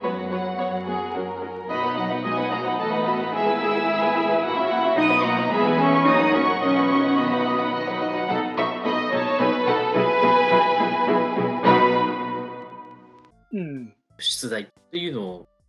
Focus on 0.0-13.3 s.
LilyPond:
<<
  \new Staff \with { instrumentName = "Violin section" } { \time 3/4 \key b \major \tempo 4 = 108 fis''2 r4 | b''8 fis''8 gis''8 ais''8 a''8 b''8 | e'''2~ e'''8 r8 | dis'''8 ais''8 b''8 cis'''8 dis'''8 cis'''8 |
cis'''4 b''4. r8 | fis''8 cis'''8 b''8 a''8 gis''8 fis''8 | gis''2. | b''8 r2 r8 | }
  \new Staff \with { instrumentName = "Violin section" } { \time 3/4 \key b \major <b' cis''>8 <b' cis''>8 cis''8 gis'8 ais'4 | dis''16 <b' fis''>16 dis''16 <b' fis''>16 dis''16 <b' fis''>16 dis''16 <b' fis''>16 <a' dis''>16 <b' fis''>16 <a' dis''>16 <b' fis''>16 | <gis' e''>16 <b' gis''>16 <gis' e''>16 <b' gis''>16 <gis' e''>16 <b' gis''>16 <gis' e''>16 <b' gis''>16 <e' fis''>16 <fis' e''>16 <e' fis''>16 <fis' e''>16 | <dis'' fis''>16 <b' dis''>16 <dis'' fis''>16 <b' dis''>16 <gis' e''>16 <b' gis''>16 <gis' e''>16 <b' gis''>16 cis''16 <ais' fis''>16 cis''16 <ais' fis''>16 |
dis''16 <b' fis''>16 dis''16 <b' fis''>16 dis''16 <b' fis''>16 dis''16 <b' fis''>16 dis''16 <b' fis''>16 dis''16 <b' fis''>16 | a'8 e''8 dis''8 cis''8 b'8 a'8 | b'2. | b'8 r2 r8 | }
  \new Staff \with { instrumentName = "Viola section" } { \time 3/4 \key b \major <b fis'>8 <b fis'>8 <b fis'>8 <b fis'>8 <cis' fis'>8 <cis' fis'>8 | <dis' fis'>16 <b dis'>16 <dis' fis'>16 <b dis'>16 <dis' fis'>16 <b dis'>16 <dis' fis'>16 <b dis'>16 <a fis'>16 <b dis'>16 <a fis'>16 <b dis'>16 | <gis gis'>16 <b e'>16 <gis gis'>16 <b e'>16 <gis gis'>16 <b e'>16 <gis gis'>16 <b e'>16 <ais fis'>16 <cis' e'>16 <ais fis'>16 <cis' e'>16 | <dis' fis'>16 <b dis'>16 <dis' fis'>16 <b dis'>16 <gis gis'>16 <b e'>16 <gis gis'>16 <b e'>16 <ais fis'>16 <fis cis'>16 <ais fis'>16 <fis cis'>16 |
<dis fis'>16 <fis dis'>16 <dis fis'>16 <fis dis'>16 <dis fis'>16 <fis dis'>16 <dis fis'>16 <fis dis'>16 <dis fis'>16 <fis dis'>16 <dis fis'>16 <fis dis'>16 | <dis' a'>8 <dis' a'>8 <dis' a'>8 <dis' a'>8 <dis' a'>8 <dis' a'>8 | <e' gis'>8 <e' gis'>8 <e' gis'>8 <e' gis'>8 <e' gis'>8 <e' gis'>8 | <dis' fis'>8 r2 r8 | }
  \new Staff \with { instrumentName = "Cello section" } { \clef bass \time 3/4 \key b \major fis2 r4 | b8 fis8 gis8 ais8 a8 b8 | e'2~ e'8 r8 | dis'8 ais8 b8 cis'8 dis'8 cis'8 |
cis'4 b4. r8 | b,8 b,8 b,8 b,8 b,8 b,8 | b,8 b,8 b,8 b,8 b,8 b,8 | b,8 r2 r8 | }
  \new Staff \with { instrumentName = "Double bass section" } { \clef bass \time 3/4 \key b \major fis,4 fis,4 fis,4 | b,,2 a,,4 | gis,,2 ais,,4 | b,,4 e,4 fis,4 |
b,,2~ b,,8 r8 | b,,8 b,,8 b,,8 b,,8 b,,8 b,,8 | b,,8 b,,8 b,,8 b,,8 b,,8 b,,8 | b,,8 r2 r8 | }
>>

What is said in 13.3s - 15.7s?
うん。出題というのを